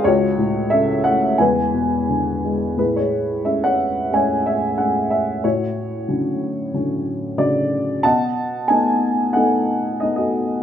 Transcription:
<<
  \new Staff \with { instrumentName = "Upright piano" } { \time 4/4 \key e \mixolydian \tempo 4 = 91 << { cis''4 e''8 fis''8 gis''4. r8 | \key a \major b'16 cis''8. e''16 fis''8. gis''8 e''8 fis''8 e''8 | cis''2 r4 d''4 | a''4 gis''4 fis''4 dis''16 dis''8. | } \\ { fis'4 a'8 a'8 b'4. r8 | <e' gis'>16 <e' gis'>4 cis''8. <cis'' e''>2 | fis'2 r4 fis'4 | <dis'' fis''>4 dis''4 <a' dis''>4~ <a' dis''>16 <fis' a'>8. | } >> }
  \new Staff \with { instrumentName = "Upright piano" } { \clef bass \time 4/4 \key e \mixolydian cis,8 a,8 cis8 a8 <e,, e,>8 b,8 d8 gis8 | \key a \major a,4 <gis a cis'>4 <gis a cis'>4 <gis a cis'>4 | a,4 <d fis cis'>4 <d fis cis'>4 <cis d fis>4 | b,4 <a b dis'>4 <a b dis'>4 <a b dis'>4 | }
>>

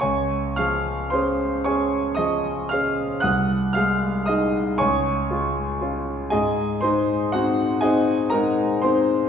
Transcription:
\new Staff \with { instrumentName = "Grand piano" } { \time 6/8 \key des \major \tempo 4. = 39 << { <des'' aes'' des'''>8 <f'' f'''>8 <c'' c'''>8 <des'' aes'' des'''>8 <ees'' ees'''>8 <f'' f'''>8 | <ges'' ees''' ges'''>8 <f'' f'''>8 <ees'' ees'''>8 <des'' aes'' des'''>4. | <aes' ees'' aes''>8 <c'' c'''>8 <ges' ges''>8 <aes' ees'' aes''>8 <bes' bes''>8 <c'' c'''>8 | } \\ { des,8 <f aes'>8 <des' aes'>8 <des' aes'>8 <f aes'>8 <des' aes'>8 | c,8 <aes aes'>8 <ees' aes'>8 des,8 <aes f'>8 <des' f'>8 | aes,8 <aes ees'>8 <c' ees'>8 <c' ees'>8 <aes ees'>8 <c' ees'>8 | } >> }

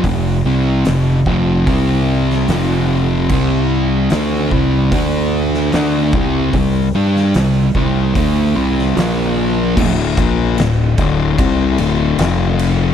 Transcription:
<<
  \new Staff \with { instrumentName = "Distorted electric guitar" } { \clef bass \time 4/4 \key d \minor \tempo 4 = 74 <f, c>8 <c g c'>8 <f, c>8 <f, c f>8 <c g c'>4 <f, c f>4 | <c g c'>4 <d a d'>8 <c g c'>8 <d a d'>4 <d a d'>8 <c g c'>8 | <c g>8 <g d' g'>8 <c g>8 <c g c'>8 <d a d'>8 <c g c'>8 <bes, f bes>4 | r1 | }
  \new Staff \with { instrumentName = "Distorted electric guitar" } { \clef bass \time 4/4 \key d \minor <f, c>8 <c g c'>8 <f, c>8 <f, c f>8 <c g c'>4 <f, c f>4 | <c g c'>4 <d a d'>8 <c g c'>8 <d a d'>4 <d a d'>8 <c g c'>8 | <c g>8 <g d' g'>8 <c g>8 <c g c'>8 <d a d'>8 <c g c'>8 <bes, f bes>4 | <d, a, d>8 <bes, f bes>8 <d, a,>8 <d, a, d>8 <c g c'>8 <d, a, d>8 <f, c f>4 | }
  \new Staff \with { instrumentName = "Fingered electric bass" } { \clef bass \time 4/4 \key d \minor f,,8 c,8 f,,8 f,,8 c,4 f,,4 | c,4 d,8 c,8 d,4 d,8 c,8 | c,8 g,8 c,8 c,8 d,8 c,8 bes,,4 | d,,8 bes,,8 d,,8 d,,8 c,8 d,,8 f,,4 | }
  \new DrumStaff \with { instrumentName = "Drums" } \drummode { \time 4/4 <hho bd>4 <hho sn>8 bd8 <hho bd>8. sn16 <hho sn>4 | <cymc bd>4 <hho sn>8 bd8 <hho bd>8. sn16 <hho sn>8 bd8 | <hho bd>8. sn16 <hho sn>8 bd8 <hho bd>8. sn16 <hho sn>4 | <cymc bd>8 <bd cymr>8 <cymr sn>8 <bd cymr>8 <bd cymr>8 cymr8 <cymr sn>8 cymr8 | }
>>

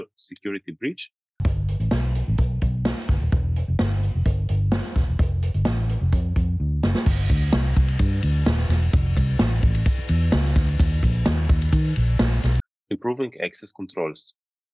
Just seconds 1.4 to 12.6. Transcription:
<<
  \new Staff \with { instrumentName = "Fingered electric bass" } { \clef bass \time 4/4 \key g \mixolydian \tempo 4 = 128 g,,8. a,,16 b,,8. a,,16 b,,8 b,,8. r16 g,,16 ees,,16 | e,,8. f,,16 g,,8. f,,16 g,,8 g,,8. r16 e,,16 e,,16 | f,,8. g,,16 a,,8. f,,16 f,8 f,8 d,8 fis,,16 r16 | g,,8 d,8 c,8 c,8 g,8 d,8 ees,,8 e,,8 |
f,,8 c,8 a,,8 a,,8 r8 e,8 cis,8 d,8 | ees,8 bes,,8 ees,8 ees,8 ees8 bes,,8 bes,,8 b,,8 | }
  \new DrumStaff \with { instrumentName = "Drums" } \drummode { \time 4/4 <hh bd>8 hh16 hh16 <hh sn>16 hh16 hh8 <hh bd>8 <hh bd>8 <hh sn>16 sn16 <hho bd sn>8 | <hh bd>8 hh8 <hh sn>8 hh8 <hh bd>8 hh8 <hh sn>16 sn16 <hh bd sn>8 | <hh bd>8 hh16 hh16 <hh sn>16 hh16 hh8 <hh bd>8 <hh bd>8 r8 sn16 sn16 | <cymc bd>8 <bd cymr>8 <cymr sn>8 <bd cymr>16 cymr16 <bd cymr>8 cymr8 <cymr sn>16 sn16 <cymr sn>16 cymr16 |
<bd cymr>8 <bd cymr>8 <cymr sn>8 <bd cymr>16 cymr16 <bd cymr>8 cymr8 <cymr sn>16 sn16 <bd cymr sn>16 cymr16 | <bd cymr>8 <bd cymr>8 <cymr sn>8 <bd cymr>16 cymr16 <bd cymr>8 cymr8 <cymr sn>16 sn16 <cymr sn>16 cymr16 | }
>>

